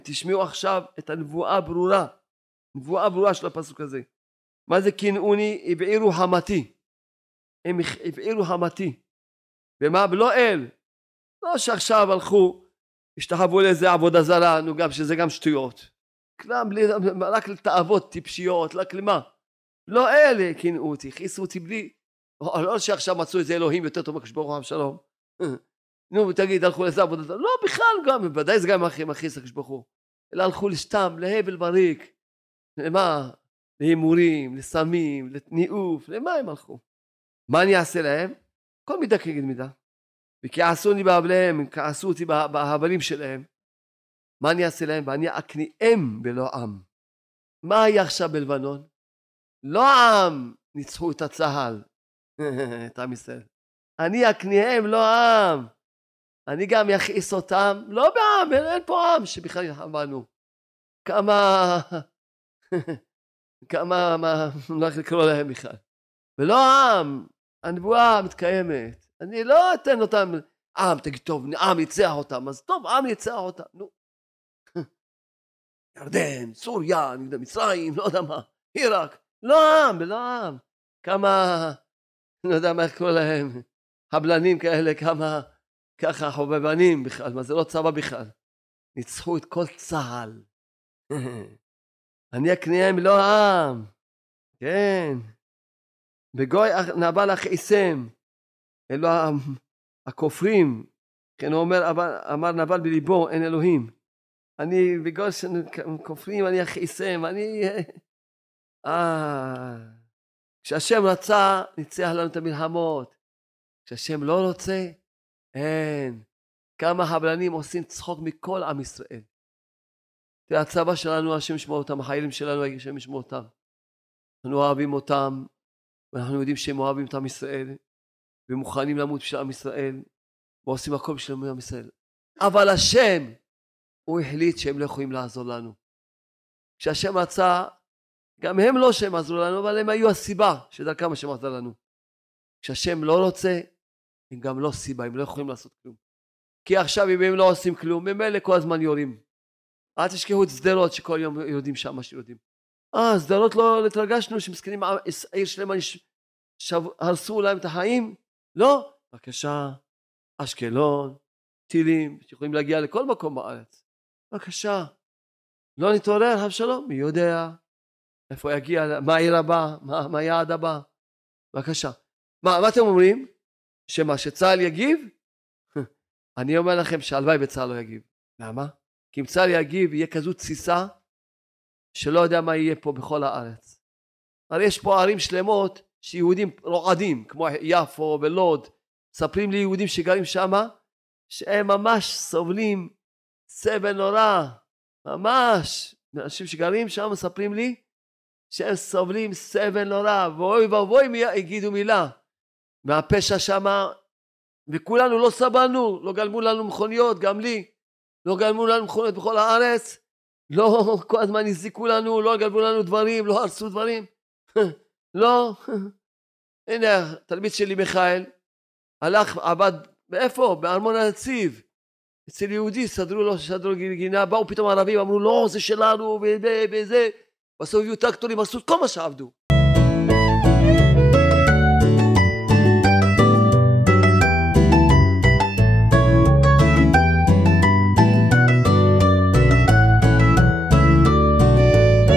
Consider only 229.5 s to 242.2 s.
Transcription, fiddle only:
229.50 229.76 E5 medium
230.11 230.30 B5 medium
230.28 230.46 A5 medium
230.45 230.61 F#5 medium
230.62 230.95 E5 loud
230.96 231.15 B4 medium
231.13 231.38 C#5 loud
241.57 242.06 D5 loud
242.08 242.16 D5 loud

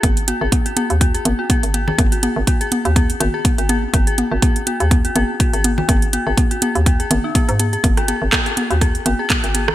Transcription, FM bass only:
0.03 0.33 G#1 medium
0.41 0.48 G#1 medium
0.90 1.18 D#2 medium
1.25 1.33 G#1 loud
1.63 1.92 G#1 medium
1.99 2.28 G#1 loud
2.36 2.43 G#1 medium
2.85 3.14 D#2 medium
3.20 3.29 G#1 loud
3.58 3.87 G#1 medium
3.94 4.23 G#1 loud
4.32 4.38 G#1 medium
4.80 5.09 D#2 medium
5.16 5.24 G#1 loud
5.54 5.82 G#1 medium
5.89 6.18 G#1 loud
6.27 6.33 G#1 medium
6.75 7.04 D#2 medium
7.11 7.19 G#1 loud
7.49 7.77 G#2 medium
7.84 8.13 G#1 medium
8.22 8.28 G#1 medium
8.71 8.99 D#2 medium
9.06 9.14 G#1 loud
9.44 9.72 G#1 medium

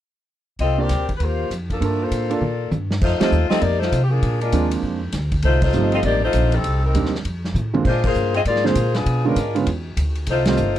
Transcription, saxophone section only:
0.61 0.78 C4 medium
0.61 0.78 F4 medium
0.61 0.78 A4 medium
0.61 0.78 D#5 medium
0.80 1.10 C4 medium
0.80 1.10 G4 medium
0.80 1.10 A#4 medium
0.80 1.10 D5 medium
1.16 1.21 B4 medium
1.23 1.52 A#3 medium
1.23 1.52 F4 medium
1.23 1.52 G4 medium
1.23 1.52 C5 medium
1.72 1.81 F3 medium
1.72 1.81 A#3 medium
1.72 1.81 D4 medium
1.72 1.81 A4 medium
1.83 2.01 F3 medium
1.83 2.01 A3 medium
1.83 2.01 D4 medium
1.83 2.01 A#4 medium
2.03 2.32 A#3 medium
2.03 2.31 F4 medium
2.03 2.32 A4 medium
2.03 2.31 C5 medium
2.33 2.73 A#3 medium
2.33 2.73 F4 medium
2.33 2.73 A4 medium
2.33 2.73 D5 medium
3.03 3.20 A3 medium
3.03 3.20 D#4 medium
3.03 3.20 F4 medium
3.03 3.20 C5 medium
3.21 3.49 A3 medium
3.21 3.49 D#4 medium
3.21 3.48 F4 medium
3.21 3.49 C5 medium
3.49 3.61 C4 medium
3.49 3.60 F4 medium
3.49 3.61 A4 medium
3.49 3.61 D#5 loud
3.61 3.81 A#3 medium
3.61 3.78 D#4 medium
3.61 3.81 G4 medium
3.61 3.81 D5 loud
3.79 4.02 A3 medium
3.79 4.02 D#4 medium
3.79 4.02 F4 medium
3.79 4.02 C5 loud
4.04 4.12 G4 medium
4.10 4.41 F3 medium
4.10 4.41 A#3 medium
4.10 4.40 D4 medium
4.10 4.41 G#4 medium
4.41 4.70 G#3 medium
4.41 4.69 D4 medium
4.41 4.70 F4 medium
4.41 4.70 A#4 medium
5.45 5.62 A3 medium
5.45 5.62 D#4 medium
5.45 5.62 F4 medium
5.45 5.62 C5 loud
5.63 5.91 A3 medium
5.63 5.91 D#4 medium
5.63 5.91 F4 medium
5.63 5.91 C5 medium
5.94 5.99 C4 medium
5.94 5.99 F4 medium
5.94 5.99 A4 medium
5.94 5.99 D#5 medium
6.05 6.23 A#3 medium
6.05 6.22 D#4 medium
6.05 6.22 G4 medium
6.05 6.22 D5 loud
6.24 6.52 A3 medium
6.24 6.52 D#4 medium
6.24 6.51 F4 medium
6.24 6.51 C5 medium
6.54 6.84 G3 medium
6.54 6.84 C4 medium
6.54 6.84 D#4 medium
6.54 6.84 A4 medium
6.86 7.13 G3 medium
6.86 7.13 C4 medium
6.86 7.13 D#4 medium
6.86 7.13 A#4 medium
7.87 8.04 G#3 medium
7.87 8.04 D4 medium
7.87 8.04 F4 medium
7.87 8.04 C5 loud
8.05 8.33 A#3 medium
8.05 8.33 F4 medium
8.05 8.33 G#4 medium
8.05 8.33 C5 medium
8.36 8.41 C4 medium
8.36 8.41 F4 medium
8.36 8.41 G#4 medium
8.36 8.41 D#5 loud
8.47 8.64 A#3 medium
8.47 8.64 F4 medium
8.47 8.64 G#4 medium
8.47 8.64 D5 loud
8.66 8.96 A#3 medium
8.66 8.96 F4 medium
8.66 8.96 G#4 medium
8.66 8.96 C5 loud
8.96 9.26 F3 medium
8.96 9.26 B3 medium
8.96 9.25 D4 medium
8.96 9.26 G#4 medium
9.26 9.56 G#3 medium
9.26 9.56 D4 medium
9.26 9.56 F4 medium
9.26 9.56 A#4 medium
10.30 10.47 A3 medium
10.30 10.47 D#4 medium
10.30 10.47 F4 medium
10.30 10.47 C5 medium
10.48 10.75 A3 medium
10.48 10.76 D#4 medium
10.48 10.76 F4 medium
10.48 10.76 C5 medium

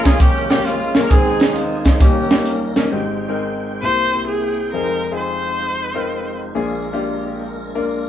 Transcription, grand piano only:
0.00 1.08 A#1 medium
0.00 1.07 A#2 medium
0.50 0.77 A#3 medium
0.50 0.78 C#4 medium
0.50 0.78 F4 medium
0.50 0.78 G4 medium
0.96 1.06 A#3 medium
0.96 1.06 C#4 medium
0.96 1.06 F4 medium
0.96 1.07 A#4 medium
1.11 1.97 D#2 medium
1.11 1.97 D#3 medium
1.11 1.79 G#3 medium
1.11 1.79 C4 medium
1.11 1.79 D#4 medium
1.11 1.80 G#4 medium
2.01 2.88 D#2 medium
2.01 2.88 D#3 medium
2.01 2.25 A#3 medium
2.01 2.25 C#4 medium
2.01 2.25 D#4 medium
2.01 2.25 G4 medium
2.31 2.58 A#3 medium
2.31 2.58 C#4 medium
2.31 2.58 D#4 medium
2.31 2.58 G4 medium
2.76 2.87 A#3 medium
2.76 2.87 C#4 medium
2.76 2.87 D#4 medium
2.76 2.87 A#4 medium
2.92 3.79 G#1 medium
2.92 3.79 G#2 medium
2.92 3.22 G#3 medium
2.92 3.22 C4 medium
2.92 3.22 D#4 medium
2.92 3.22 G4 medium
3.28 3.81 G#3 medium
3.28 3.81 C4 medium
3.28 3.81 D#4 medium
3.28 3.81 A#4 medium
3.82 4.69 C2 medium
3.82 4.69 C3 medium
3.82 4.06 A#3 medium
3.82 4.06 C4 medium
3.82 4.07 E4 medium
3.82 4.07 G4 medium
4.12 4.59 A#3 medium
4.12 4.59 C4 medium
4.12 4.59 E4 medium
4.12 4.59 G4 medium
4.73 6.51 F1 soft
4.73 6.51 F2 medium
4.73 5.04 C4 medium
4.73 5.04 D#4 medium
4.73 5.04 F4 medium
4.73 5.04 G#4 medium
5.11 5.63 C4 medium
5.11 5.63 D#4 medium
5.11 5.63 F4 medium
5.11 5.63 G#4 medium
5.94 6.41 C4 medium
5.94 6.41 D#4 medium
5.94 6.41 F4 medium
5.94 6.41 A#4 medium
6.55 8.08 A#1 medium
6.55 8.08 A#2 medium
6.55 6.85 A#3 medium
6.55 6.85 D4 medium
6.55 6.85 F4 medium
6.55 6.86 G#4 medium
6.93 7.45 A#3 medium
6.93 7.45 D4 medium
6.93 7.45 F4 medium
6.93 7.45 G4 medium
7.75 8.08 A#3 medium
7.75 8.08 D4 medium
7.75 8.08 F4 medium
7.75 8.08 A#4 medium

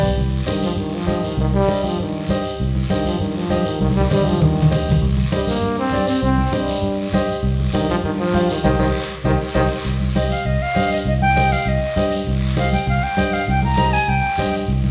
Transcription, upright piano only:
0.46 0.68 G4 medium
0.46 0.68 C5 medium
0.46 0.68 D#5 medium
1.06 1.28 G4 medium
1.06 1.29 C5 medium
1.06 1.29 D#5 medium
1.68 1.90 G4 medium
1.68 1.90 C5 medium
1.68 1.90 D#5 medium
2.30 2.51 G4 medium
2.30 2.51 C5 medium
2.30 2.51 D#5 medium
2.90 3.11 G4 medium
2.90 3.11 C5 medium
2.90 3.11 D#5 medium
3.50 3.71 G4 medium
3.50 3.72 C5 medium
3.50 3.72 D#5 medium
4.10 4.32 G4 medium
4.10 4.32 C5 medium
4.10 4.32 D#5 medium
4.71 4.92 G4 medium
4.71 4.92 C5 medium
4.71 4.93 D#5 medium
5.32 5.53 G4 medium
5.32 5.53 C5 medium
5.32 5.53 D#5 medium
5.92 6.14 G4 medium
5.92 6.14 C5 medium
5.92 6.14 D5 medium
6.53 6.74 G4 medium
6.53 6.74 C5 medium
6.53 6.74 D#5 medium
7.13 7.34 G4 medium
7.13 7.35 C5 medium
7.13 7.35 D#5 medium
7.73 7.95 G4 medium
7.73 7.95 C5 medium
7.73 7.95 D#5 medium
8.34 8.55 G4 medium
8.34 8.55 C5 medium
8.34 8.55 F5 medium
8.64 8.74 G4 medium
8.64 8.74 C5 medium
8.64 8.74 D#5 medium
8.80 8.89 G4 medium
8.80 8.90 C5 medium
8.80 8.90 D#5 medium
9.25 9.35 G4 medium
9.25 9.35 C5 medium
9.25 9.34 D#5 medium
9.55 9.65 G4 medium
9.55 9.65 C5 medium
9.55 9.64 D#5 medium
10.15 10.37 G4 medium
10.15 10.37 C5 medium
10.15 10.37 D#5 medium
10.75 10.96 G4 medium
10.75 10.97 C5 medium
10.75 10.97 D#5 medium
11.35 11.57 G4 medium
11.35 11.57 C5 medium
11.35 11.57 D#5 medium
11.96 12.18 G4 medium
11.96 12.18 C5 medium
11.96 12.18 D#5 medium
12.56 12.78 G4 medium
12.56 12.78 C5 medium
12.56 12.78 D#5 medium
13.17 13.39 G4 medium
13.17 13.39 C5 medium
13.17 13.39 D#5 medium
13.77 13.99 G4 medium
13.77 13.99 C5 medium
13.77 13.99 D#5 medium
14.38 14.60 G4 medium
14.38 14.60 C5 medium
14.38 14.60 D#5 medium

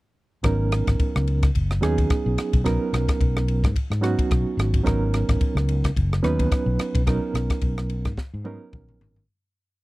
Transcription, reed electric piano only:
0.43 1.48 F#3 medium
0.43 1.48 B3 medium
0.43 1.48 C#4 medium
0.43 1.48 D#4 medium
0.43 1.49 A#4 medium
1.81 2.60 F#3 medium
1.81 2.60 B3 medium
1.81 2.60 C#4 medium
1.81 2.60 D#4 medium
1.81 2.61 G#4 medium
2.64 3.69 F#3 medium
2.64 3.69 B3 medium
2.64 3.69 C#4 medium
2.64 3.69 D#4 medium
2.64 3.69 A#4 medium
4.01 4.80 F#3 medium
4.01 4.80 B3 medium
4.01 4.80 C#4 medium
4.01 4.81 D#4 medium
4.01 4.81 F#4 medium
4.83 5.89 F#3 medium
4.83 5.89 B3 medium
4.83 5.89 C#4 medium
4.83 5.89 D#4 medium
4.83 5.90 A#4 medium
6.22 7.01 F#3 medium
6.22 7.01 B3 medium
6.22 7.01 C#4 medium
6.22 7.02 D#4 medium
6.22 7.02 B4 medium
7.07 8.11 F#3 medium
7.07 8.11 B3 medium
7.07 8.11 C#4 medium
7.07 8.11 D#4 medium
7.07 8.11 A#4 medium
8.45 9.23 F#3 medium
8.45 9.23 B3 medium
8.45 9.24 C#4 medium
8.45 9.24 D#4 medium
8.45 9.24 A#4 medium

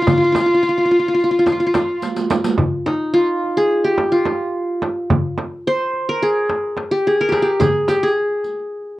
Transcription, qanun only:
0.02 0.10 F4 medium
0.10 0.17 F4 soft
0.18 0.24 F4 soft
0.24 0.32 F4 soft
0.32 0.40 F4 soft
0.40 0.46 F4 soft
0.46 0.54 F4 soft
0.54 0.62 F4 soft
0.63 0.69 F4 medium
0.69 0.77 F4 soft
0.78 0.85 F4 soft
0.85 0.91 F4 soft
0.91 0.99 F4 medium
0.99 1.08 F4 soft
1.08 1.14 F4 medium
1.14 1.23 F4 medium
1.24 1.31 F4 medium
1.31 1.39 F4 medium
1.39 1.46 F4 medium
1.46 1.52 F4 soft
1.52 1.60 F4 soft
1.60 1.66 F4 medium
1.67 1.74 F4 medium
1.75 3.09 F4 medium
2.86 4.30 D#4 medium
3.14 4.11 F4 medium
3.57 3.90 G#4 medium
3.84 5.10 G4 medium
4.12 5.46 F4 medium
5.67 6.72 C5 loud
6.09 7.20 A#4 medium
6.22 6.97 G#4 medium
6.91 7.13 G4 medium
7.07 7.32 G#4 medium
7.21 8.34 A#4 medium
7.29 7.38 G4 medium
7.29 7.48 G#4 medium
7.42 7.66 G4 medium
7.60 7.94 G#4 medium
7.88 8.09 G4 medium
8.03 8.99 G#4 medium

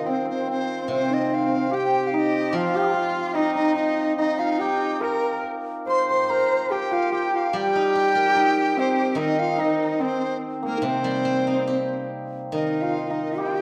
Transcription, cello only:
0.06 0.89 C4 medium
0.89 1.75 C4 medium
1.73 2.56 G4 medium
2.55 3.38 F4 medium
3.36 4.18 D#4 medium
4.19 5.06 D#4 medium
5.04 5.45 A#4 medium
5.89 6.75 C5 medium
6.73 7.52 G4 medium
7.53 9.20 G4 medium
9.18 10.02 D#4 medium
10.01 10.36 C4 medium
10.66 10.86 A#3 medium
10.85 12.12 C4 medium
12.56 13.42 D#4 medium
13.40 13.61 G4 medium

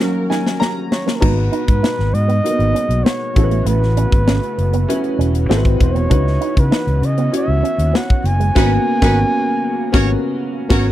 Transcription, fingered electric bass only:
1.22 1.48 G#1 loud
1.68 1.81 G#2 medium
1.99 2.12 G#1 medium
2.14 2.40 G#2 medium
2.59 2.72 G#1 medium
2.89 3.02 B1 medium
3.36 3.62 A1 medium
3.65 4.04 A1 loud
4.12 4.38 G#1 medium
4.58 4.84 F#1 medium
5.19 5.45 E1 medium
5.49 5.75 G#1 loud
5.80 6.06 E1 loud
6.11 6.37 C#2 loud
6.57 6.70 C#3 medium
6.87 7.00 C#2 medium
7.02 7.28 C#3 loud
7.48 7.61 C#2 medium
7.78 7.92 D#2 medium
8.24 8.50 F#1 medium
8.56 8.77 G#1 loud
9.02 9.23 G#1 loud
9.93 10.14 G#1 loud
10.70 10.91 G#1 medium

